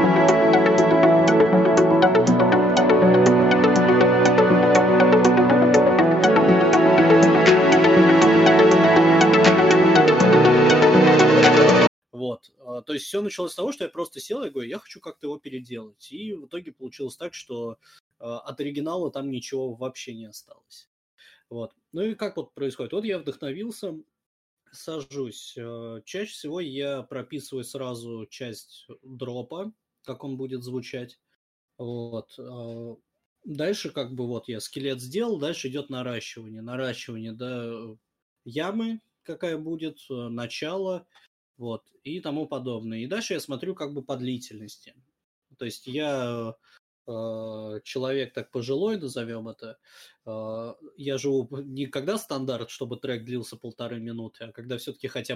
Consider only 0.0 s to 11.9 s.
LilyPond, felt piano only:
\new Staff \with { instrumentName = "Felt piano" } { \clef bass \time 4/4 \key fis \minor \tempo 4 = 121 e16 r16 a16 e16 cis'16 r16 e16 e'16 e16 r16 a16 e16 cis'16 r16 e16 e'16 | fis16 r16 b16 fis16 d'16 r16 fis16 fis'16 fis16 r16 b16 fis16 d'16 r16 fis16 fis'16 | fis16 r16 b16 fis16 d'16 r16 fis16 fis'16 fis16 r16 b16 fis16 d'16 r16 fis16 fis'16 | e16 r16 a16 e16 fis'16 r16 e16 e'16 e16 r16 a16 e16 fis'16 r16 e16 e'16 |
e16 r16 a16 e16 fis'16 r16 e16 e'16 e16 r16 a16 e16 fis'16 r16 e16 e'16 | dis16 r16 a16 dis16 fis'16 r16 dis16 dis'16 dis16 r16 a16 dis16 fis'16 r16 dis16 dis'16 | }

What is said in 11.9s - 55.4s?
Вот. А, то есть все началось с того, что я просто сел и говорю, я хочу как-то его переделать. И в итоге получилось так, что от оригинала там ничего вообще не осталось. Вот. Ну и как вот происходит? Вот я вдохновился, сажусь. Э, чаще всего я прописываю сразу часть дропа, как он будет звучать. Вот. Э, дальше как бы вот я скелет сделал, дальше идет наращивание. Наращивание до ямы, какая будет, начало, вот, и тому подобное. И дальше я смотрю как бы по длительности. То есть я Э, человек так пожилой, назовем это, э, я живу не когда стандарт, чтобы трек длился полторы минуты, а когда все-таки хотя